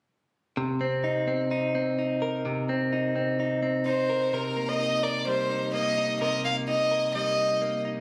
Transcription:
0.57 clean electric guitar C3
0.81 clean electric guitar C4
1.04 clean electric guitar D#4
1.28 clean electric guitar C4
1.51 clean electric guitar D#4
1.75 clean electric guitar C4
1.99 clean electric guitar D#4
2.22 clean electric guitar A#4
2.45 clean electric guitar C3
2.69 clean electric guitar C4
2.93 clean electric guitar D#4
3.16 clean electric guitar C4
3.40 clean electric guitar D#4
3.63 clean electric guitar C4
3.86 clean electric guitar D#4, violin C5
4.10 clean electric guitar A#4
4.33 clean electric guitar C3 A#4, violin A#4
4.57 clean electric guitar A#3
4.69 violin D#5
4.80 clean electric guitar D#4
5.03 clean electric guitar A#4, violin D5
5.27 clean electric guitar G3, violin C5
5.50 clean electric guitar D#4
5.74 clean electric guitar A#3, violin D#5
5.97 clean electric guitar D#4
6.21 clean electric guitar C3 A#4, violin D#5
6.45 clean electric guitar A#3, violin F5
6.68 clean electric guitar D#4, violin D#5
6.91 clean electric guitar A#4
7.15 clean electric guitar G3, violin D#5
7.39 clean electric guitar D#4
7.62 clean electric guitar A#3
7.85 clean electric guitar D#4

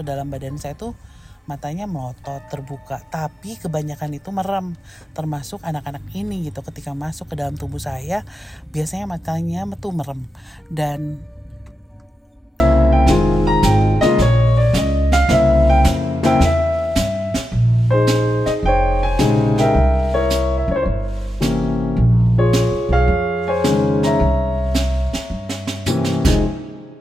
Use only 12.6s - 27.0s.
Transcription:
Already playing: upright bass C2, grand piano C#3 A#3 C4 E4 E5
12.92 grand piano G5
13.06 upright bass F1, grand piano D#3 G#3 C4 F4 G#5, brush sweep, snare
13.47 grand piano A#5
13.63 upright bass G#1, grand piano G5, snare, hi-hat pedal
14.00 grand piano C#3 G#3 A#3 F4 D#5, muted upright bass stroke, snare
14.18 upright bass A#1, grand piano C#5, brush sweep, snare
14.57 grand piano D5
14.73 upright bass C#2, grand piano D#5, snare, hi-hat pedal
15.12 grand piano F5, snare
15.29 upright bass C2, grand piano C#3 A#3 C4 E4, brush sweep, snare
15.33 grand piano E5
15.69 grand piano G5
15.84 upright bass F2, snare, hi-hat pedal
16.23 grand piano C#3 A#3 C4 E4 G5, snare
16.40 upright bass E2, brush sweep, snare
16.45 grand piano E5
16.95 upright bass G2, snare, hi-hat pedal
17.34 muted upright bass stroke, snare
17.52 upright bass A#1, brush sweep
17.91 grand piano D#4 G#4 C5
18.07 snare, hi-hat pedal
18.46 grand piano D#5, muted upright bass stroke, snare
18.63 upright bass F1, grand piano G5, brush sweep
18.67 grand piano C5 C#5
19.03 grand piano G#5
19.19 upright bass A#1, grand piano C3 C#3 G#3 D#4 G#5, snare, hi-hat pedal
19.58 grand piano A#4 E5 G5, snare
19.74 upright bass C2, brush sweep
20.14 grand piano E4 A#4 C#5
20.30 snare, hi-hat pedal
20.58 grand piano E5
20.68 upright bass C#2, grand piano C#5
20.76 grand piano C5
20.82 upright bass G1, grand piano C#5, brush sweep
21.40 grand piano C3 E3 A#3 C#4, snare, hi-hat pedal
21.96 upright bass A#1, brush sweep
22.38 grand piano F4 G#4 C#5
22.53 snare, hi-hat pedal
22.71 upright bass C2
22.89 upright bass B1, grand piano G#4 C#5 F5
23.08 upright bass F2, brush sweep
23.48 grand piano C5 C#5 G#5
23.64 grand piano C#3 D#3 G#3 C#4, snare, hi-hat pedal
24.03 grand piano C#5 E5 A#5, snare
24.20 upright bass C2, brush sweep
24.74 snare, hi-hat pedal
25.13 muted upright bass stroke, snare
25.30 upright bass G2
25.49 snare
25.67 snare
25.86 grand piano C3 E3 A#3 C#4, floor tom, hi-hat pedal
26.04 snare
26.25 upright bass F1, grand piano C3 F3 G#3 D#4 G#5, kick, snare, crash

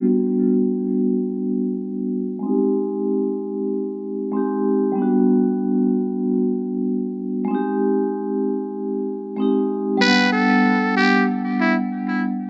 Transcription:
Already playing: vibraphone G3 B3 D4 F#4
2.39 vibraphone G#3 C4
2.46 vibraphone D#4 G4
4.32 vibraphone G#3 C4 D#4
4.37 vibraphone G4
4.92 vibraphone G3 B3
4.99 vibraphone D4 F#4
7.45 vibraphone G#3 C4
7.51 vibraphone D#4 G4
9.37 vibraphone G#3 C4 D#4
9.42 vibraphone G4
9.97 vibraphone G3 B3, muted trumpet B4
10.04 vibraphone D4 F#5
10.32 muted trumpet A4
10.97 muted trumpet G4
11.60 muted trumpet E4

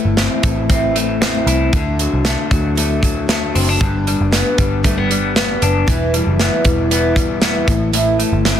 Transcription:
Already playing: clean electric guitar A2 E3, twelve-string acoustic guitar A3 C4 E4
0.05 picked electric bass G1
0.17 twelve-string acoustic guitar E3 A3 C4 E4, snare, closed hi-hat
0.43 picked electric bass A1, twelve-string acoustic guitar A3 C4 E4, kick, closed hi-hat
0.69 twelve-string acoustic guitar A2 E3 A3 C4 E4, kick, closed hi-hat
0.96 twelve-string acoustic guitar A3 C4 E4, closed hi-hat
1.22 twelve-string acoustic guitar E3 A3 C4 E4, snare, closed hi-hat
1.46 picked electric bass C2, twelve-string acoustic guitar A3 C4 E4, closed hi-hat
1.73 picked electric bass D2, twelve-string acoustic guitar D3 A3 D4 F#4, kick, closed hi-hat
1.99 clean electric guitar F#3, twelve-string acoustic guitar A3 D4 F#4, closed hi-hat
2.13 picked electric bass C2
2.24 twelve-string acoustic guitar D3 A3 D4 F#4, snare, closed hi-hat
2.50 picked electric bass D2, clean electric guitar F#3, twelve-string acoustic guitar A3 D4 F#4, kick, closed hi-hat
2.75 twelve-string acoustic guitar D3 A3 D4 F#4, closed hi-hat
3.01 clean electric guitar F#3, twelve-string acoustic guitar A3 D4 F#4, kick, closed hi-hat
3.27 twelve-string acoustic guitar D3 A3 D4 F#4, snare, closed hi-hat
3.52 picked electric bass F#1, twelve-string acoustic guitar A3 D4 F#4, clean electric guitar C4, open hi-hat
3.69 clean electric guitar D4
3.80 picked electric bass G1, twelve-string acoustic guitar G2 D3 G3 B3 D4 G4, kick, closed hi-hat
4.07 twelve-string acoustic guitar G3 B3 D4 G4, closed hi-hat
4.21 picked electric bass F#1
4.31 twelve-string acoustic guitar G3 B3 D4 G4, snare, closed hi-hat
4.57 picked electric bass G1, twelve-string acoustic guitar G3 B3 D4 G4, kick, closed hi-hat
4.83 twelve-string acoustic guitar G2 D3 G3 B3 D4 G4, clean electric guitar A3, kick, closed hi-hat
4.98 clean electric guitar B3
5.09 twelve-string acoustic guitar G3 B3 D4 G4, closed hi-hat
5.35 twelve-string acoustic guitar G3 B3 D4 G4, snare, closed hi-hat
5.61 picked electric bass F#1, twelve-string acoustic guitar G3 B3 D4 G4, closed hi-hat
5.86 picked electric bass E1, twelve-string acoustic guitar E2 B2 E3 G3 B3 E4, kick, closed hi-hat
6.13 twelve-string acoustic guitar E3 G3 B3 E4, closed hi-hat
6.27 picked electric bass F#1
6.39 twelve-string acoustic guitar E3 G3 B3 E4, snare, closed hi-hat
6.64 picked electric bass E1, twelve-string acoustic guitar E3 G3 B3 E4, kick, closed hi-hat
6.90 twelve-string acoustic guitar E2 B2 E3 G3 B3 E4, closed hi-hat
7.16 twelve-string acoustic guitar E3 G3 B3 E4, kick, closed hi-hat
7.40 twelve-string acoustic guitar E3 G3 B3 E4, snare, closed hi-hat
7.67 picked electric bass A1, clean electric guitar A2, twelve-string acoustic guitar A3 C4 E4, kick, closed hi-hat
7.92 twelve-string acoustic guitar A2 E3 A3 C4 E4, closed hi-hat
8.18 twelve-string acoustic guitar A3 C4 E4, closed hi-hat
8.32 picked electric bass G1
8.45 twelve-string acoustic guitar E3 A3 C4 E4, snare, closed hi-hat

